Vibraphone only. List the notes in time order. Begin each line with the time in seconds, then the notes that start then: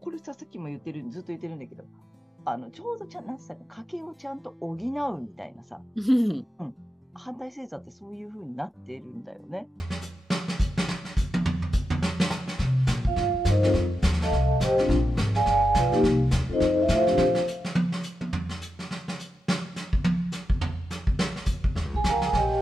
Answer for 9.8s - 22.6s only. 13.07 F4 F5
13.50 D#4 A#4 C5 D#5
13.63 G3 C4 F4 A4
14.22 A4 D#5 F5 A5
14.62 G4 C5 D#5 G5
14.78 G3 C4 D4 F4
15.36 G#4 D5 F5 G#5
15.77 F4 B4 D5 F5
15.91 F3 A#3 D#4 G4
16.49 G3 C4 F4 A4 C5
16.53 D#4 A4 D#5
16.82 E4 E5
16.94 F4 A4 C5 F5
17.06 G3 C4 D4 G4
21.96 G#4 G#5
22.10 A#4 F5 G5 A#5
22.25 G#4 G#5
22.36 G4 C#5 D#5 G5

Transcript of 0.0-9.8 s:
これさ、さっきも言ってる、ずっと言ってるんだけど、あの、ちょうどちゃん、なんつった家計をちゃんと補うみたいなさ。うん。反対星座ってそういう風になってるんだよね。